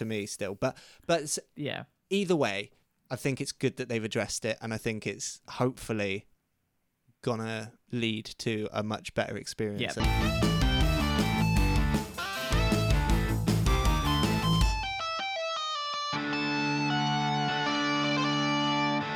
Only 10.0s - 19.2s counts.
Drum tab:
CC |----------------|----------------|----------------|x---------------|
HH |o-o-o-o-o-o-o-o-|o-o-o-o-o-o-o-o-|o-o-o-o-o-o-o-o-|----------------|
SD |----o-------o---|----o-------o---|----o-------o--o|----------------|
BD |o-----o-o-------|o-o-------o---o-|o-----o-o-------|o---------------|

CC |----------------|----------------|
HH |----------------|----------------|
SD |----------------|----------------|
BD |----------------|----------------|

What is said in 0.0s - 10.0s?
to me still. But but yeah. either way i think it's good that they've addressed it and i think it's hopefully gonna lead to a much better experience Yep.